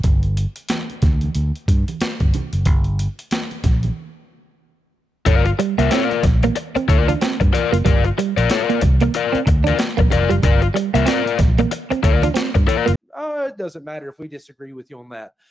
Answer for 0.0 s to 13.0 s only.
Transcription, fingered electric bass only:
X:1
M:4/4
L:1/16
Q:"Swing 16ths" 1/4=93
K:Gm
V:1 name="Fingered electric bass" clef=bass
G,,,3 z3 D,,2 D,, z G,, z2 G,,, z ^F,,, | G,,,3 z3 B,,,2 z8 | G,,,2 z C,, z2 B,,,2 z2 D,,2 z G,, z ^F,,, | G,,,2 z B,,, z2 C,,2 z2 D,,2 z B,,, F,,, ^F,,, |
G,,,2 z C,, z2 B,,,2 z2 D,,2 z G,, z ^F,,, |]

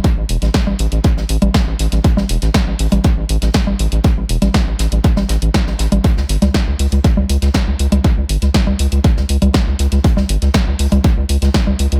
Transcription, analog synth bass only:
X:1
M:4/4
L:1/16
Q:1/4=120
K:C#m
V:1 name="Analog synth bass" clef=bass
z A,,, E,,, A,,, z A,,, A,,, A,,, z A,,, A,,, A,,, z A,,, A,,, A,,, | z A,,, E,,, A,,, z A,,, A,,, A,,, z A,,, A,,, A,,, z A,,, A,,, A,,, | z A,,, E,,, A,,, z A,,, A,,, A,,, z A,,, A,,, A,,, z A,,, A,,, A,,, | z C,, G,,, C,, z C,, C,, C,, z C,, C,, C,, z C,, C,, C,, |
z C,, G,,, C,, z C,, C,, C,, z C,, C,, C,, z C,, C,, C,, | z C,, G,,, C,, z C,, C,, C,, z C,, C,, C,, z C,, C,, C,, |]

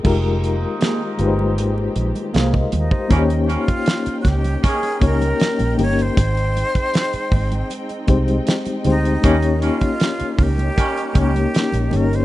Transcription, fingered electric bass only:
X:1
M:4/4
L:1/16
Q:1/4=78
K:Ebmix
V:1 name="Fingered electric bass" clef=bass
F,,,4 z2 G,,,2 A,,,2 B,,, z C,,2 E,, z | E,,3 z3 D,,2 z2 D,,2 z B,,, G,,,2 | A,,,3 z3 A,,,2 z2 C,,2 z2 =D,,2 | E,,3 z3 D,,2 z2 D,,2 z B,,, G,,,2 |]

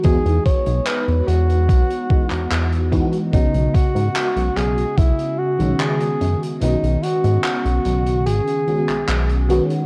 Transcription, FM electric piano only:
X:1
M:4/4
L:1/16
Q:1/4=73
K:B
V:1 name="FM electric piano"
[E,G,B,DF]8- [E,G,B,DF]2 [E,G,B,DF]4 [E,G,B,DF]2 | [C,G,B,CF]8- [C,G,B,CF]3 [D,G,B,CF]4- [D,G,B,CF] | [D,G,B,CF]8- [D,G,B,CF]2 [D,G,B,CF]4 [D,G,B,CF]2 |]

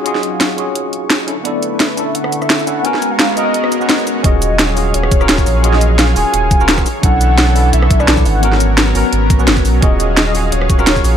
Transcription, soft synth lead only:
X:1
M:4/4
L:1/16
Q:"Swing 16ths" 1/4=172
K:Ebm
V:1 name="Soft synth lead"
e3 f3 d8 z2 | =d4 =e4 ^f3 e3 f2 | a3 f3 e8 z2 | e8 d8 |
e4 f2 a8 z2 | ^f8 =e3 =d3 f2- | ^f4 z12 | e8 d8 |]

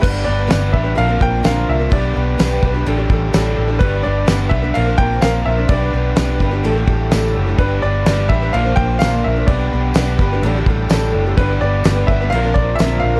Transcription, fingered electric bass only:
X:1
M:4/4
L:1/8
Q:1/4=127
K:G
V:1 name="Fingered electric bass" clef=bass
G,,, G,,, G,,, A,,, _B,,, B,,, B,,, C,, | B,,, B,,, B,,, B,,, A,,, A,,, A,,, A,,, | G,,, G,,, G,,, B,,, _B,,, B,,, B,,, B,,, | B,,, B,,, B,,, G,,, A,,, A,,, A,,, F,,, |
G,,, G,,, G,,, A,,, _B,,, B,,, B,,, B,,, | B,,, B,,, B,,, G,,, A,,, A,,, A,,, F,,, | G,,, G,,, G,,, G,,, _B,,, B,,, B,,, B,,, |]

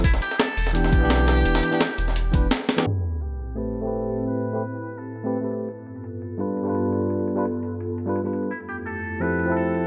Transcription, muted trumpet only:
X:1
M:4/4
L:1/8
Q:"Swing 16ths" 1/4=170
K:Am
V:1 name="Muted trumpet"
E G A2 G4- | G6 z2 | E2 G2 A4 | B4 A3 z |
z8 | z8 | E G A2 B2 A2 |]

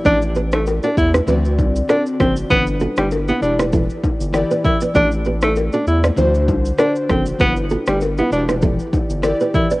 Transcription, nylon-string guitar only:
X:1
M:4/4
L:1/16
Q:"Swing 16ths" 1/4=98
K:G
V:1 name="Nylon-string guitar"
[Ad] z [GB] z2 [FA] z [GB] [FB]2 z2 [FA] z [DF] z | [GB] z [FA] z2 [EG] z [GB] [EA]2 z3 [GB] z [Bd] | [Ad] z [GB] z2 [FA] z [Bd] [Ac]2 z2 [FB] z [FA] z | [GB] z [FA] z2 [EG] z [GB] [EA]2 z3 [GB] z [Bd] |]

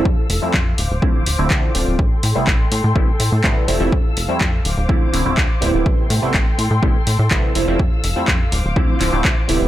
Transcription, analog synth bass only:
X:1
M:4/4
L:1/16
Q:1/4=124
K:Am
V:1 name="Analog synth bass" clef=bass
F,, z F,,, z F,,2 D,,, D,,, D,, D,,, D,,, D,,, D,,2 D,,, D,,, | A,,, z A,, A,,, A,,,2 A,, A,, A,,, z A,, A,, A,,, z F,,, F,,, | F,, z F,,, F,, F,,2 D,,, D,,, D,, D,,, D,,, D,,, D,, z D,,, D,,, | A,,, z A,, A,,, A,,,2 A,, A,, A,,, z A,, A,, A,,, z F,,, F,,, |
F,, z F,,, z F,,2 D,,, D,,, D,, z D,,, D,,, D,, z D,,, D,,, |]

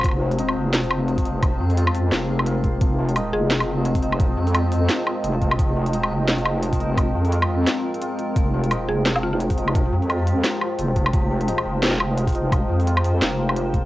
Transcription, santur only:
X:1
M:4/4
L:1/8
Q:"Swing 16ths" 1/4=173
K:Fm
V:1 name="Santur" clef=bass
F, F, E F, F, F, F, E | F, F, F F, B, B, B, C | F, F, E F, F, F, F, E | F, F, F F, B, F, C F, |
F, F, E F, F, F, F, E | F, F, F F, B, F F F, | F, F, E F, F, F, F, E | F, F, F F, B, F, C F, |
F, F, E F, F, F, F, E | F, F, F F, B, B, B, C |]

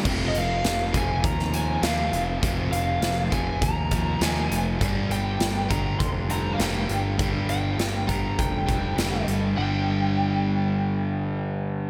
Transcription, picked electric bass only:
X:1
M:4/4
L:1/8
Q:1/4=101
K:Fdor
V:1 name="Picked electric bass" clef=bass
F,,, F,,, F,,, F,,, E,,2 E,, F,,, | F,,, F,,, F,,, F,,, E,,2 E,, F,,, | G,,, G,,, G,,, G,,, F,,,2 F,,, G,,, | G,,, G,,, G,,, G,,, F,,,2 F,,, G,,, |
G,,,8 |]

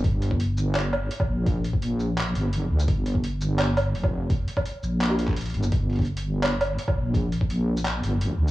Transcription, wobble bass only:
X:1
M:4/4
L:1/8
Q:1/4=169
K:Gm
V:1 name="Wobble bass" clef=bass
G,,,6 z B,,,- | B,,,4- B,,, G,,,2 D,, | G,,,6 F,,,2- | F,,, z2 B,,,4 G,,, |
G,,,6 z B,,,- | B,,,4- B,,, G,,,2 D,, |]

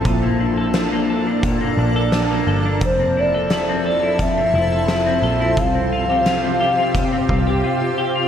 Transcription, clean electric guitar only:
X:1
M:4/4
L:1/16
Q:1/4=87
K:F
V:1 name="Clean electric guitar"
B,, B, D A D B, A D B,, B, D A D B, A D | F,, C E A E C A E F,, C E A E C A E | C, C F G F C G F C, C F G F C G F |]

